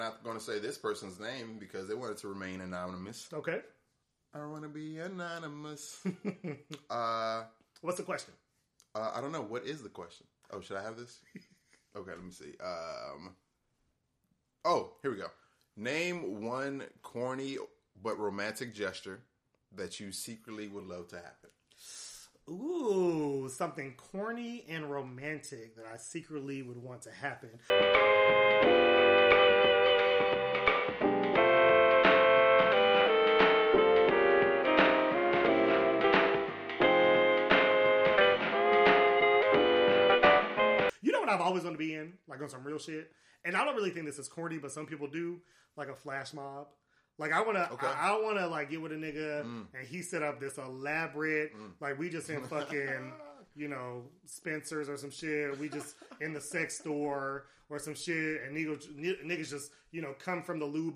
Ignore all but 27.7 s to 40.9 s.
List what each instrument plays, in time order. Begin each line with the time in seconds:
Already playing: upright piano F3 C4 D#4 G5, tenor saxophone G3, alto saxophone B4
27.80 kick, cross-stick, ride, high conga, maracas
27.93 tenor saxophone G#3, alto saxophone C5, cross-stick, hi-hat pedal, ride, maracas
28.14 maracas
28.27 upright bass F1, kick, low conga, maracas
28.49 ride, high conga, maracas
28.60 upright bass G1, upright piano B3 D4 G#4, alto saxophone B4, kick, ride, maracas
28.65 tenor saxophone G3, upright piano F4
28.83 maracas
28.95 cross-stick, high conga, maracas
29.16 ride, maracas
29.30 cross-stick, hi-hat pedal, ride, maracas
29.50 high conga, maracas
29.64 kick, low conga, maracas
29.84 cross-stick, ride, maracas
29.98 ride, maracas
30.19 kick, cross-stick, maracas
30.31 upright bass C2, kick, high conga, maracas
30.52 cross-stick, ride, high conga, maracas
30.66 cross-stick, hi-hat pedal, ride, maracas
30.88 kick, maracas
31.00 upright bass B1, upright piano G#3 B3 D4 G4, low conga, maracas
31.22 ride, high conga, maracas
31.33 upright bass C2, upright piano G3 C4 F4, tenor saxophone A3, alto saxophone C5, kick, ride, maracas
31.39 upright piano A4
31.56 maracas
31.68 kick, maracas
31.89 ride, maracas
32.02 tenor saxophone A3, alto saxophone C5, snare, hi-hat pedal, ride, maracas
32.23 maracas
32.37 low conga, maracas
32.58 upright bass B1, kick, snare, ride, maracas
32.71 upright bass A1, tenor saxophone G3, alto saxophone B4, ride, maracas
32.92 snare, maracas
33.06 tenor saxophone D#3, alto saxophone A4, high conga, maracas
33.26 ride, high conga, maracas
33.39 snare, hi-hat pedal, ride, maracas
33.61 maracas
33.73 tenor saxophone F3, upright piano G3 C4 F4 A4, low conga, maracas
33.78 alto saxophone A4
33.96 ride, maracas
34.07 upright bass G1, tenor saxophone C#3, upright piano G3 C4 F4, alto saxophone G4, kick, ride, maracas
34.12 upright piano A#4
34.30 maracas
34.41 upright bass A#1, kick, maracas
34.63 tenor saxophone C3, alto saxophone D#4, ride, maracas
34.76 snare, hi-hat pedal, ride, maracas
34.97 maracas
35.11 upright bass C#2, tenor saxophone C#3, alto saxophone F4, low conga, maracas
35.32 kick, snare, ride, maracas
35.43 upright bass C2, tenor saxophone C3, upright piano A#3 C#4 E4, kick, ride, maracas
35.48 alto saxophone E4, upright piano G4
35.66 snare, maracas
35.78 high conga, maracas
35.99 tenor saxophone E3, ride, high conga, maracas
36.04 alto saxophone G4
36.13 snare, hi-hat pedal, ride, maracas
36.34 kick, maracas
36.48 upright bass G1, low conga, maracas
36.69 ride, maracas
36.80 upright bass F1, upright piano F3 C4 D#4, tenor saxophone G#3, alto saxophone C5, kick, ride, maracas
36.86 upright piano G5
37.04 maracas
37.15 kick, maracas
37.37 ride, maracas
37.50 tenor saxophone G#3, alto saxophone C5, snare, hi-hat pedal, ride, maracas
37.70 maracas
37.85 low conga, maracas
38.04 upright bass G1, kick, snare, ride, maracas
38.17 upright bass F1, tenor saxophone G3, alto saxophone B4, ride, maracas
38.39 snare, maracas
38.51 tenor saxophone F3, alto saxophone G#4, high conga, maracas
38.72 ride, high conga, maracas
38.85 snare, hi-hat pedal, ride, maracas
39.07 maracas
39.20 tenor saxophone F3, alto saxophone G#4, low conga, maracas
39.41 tenor saxophone G#3, alto saxophone C5, ride, maracas
39.52 upright bass G1, tenor saxophone G3, upright piano B3 D4 G#4, alto saxophone B4, kick, ride, maracas
39.57 upright piano F4
39.76 maracas
39.87 upright bass B1, kick, snare, high conga, maracas
40.09 tenor saxophone G3, alto saxophone B4, ride, maracas
40.22 tenor saxophone B3, alto saxophone D5, snare, hi-hat pedal, ride, maracas
40.42 high conga, maracas
40.57 upright bass D2, tenor saxophone G#3, alto saxophone C5, low conga, maracas
40.77 tenor saxophone G3, alto saxophone B4, kick, snare, ride, maracas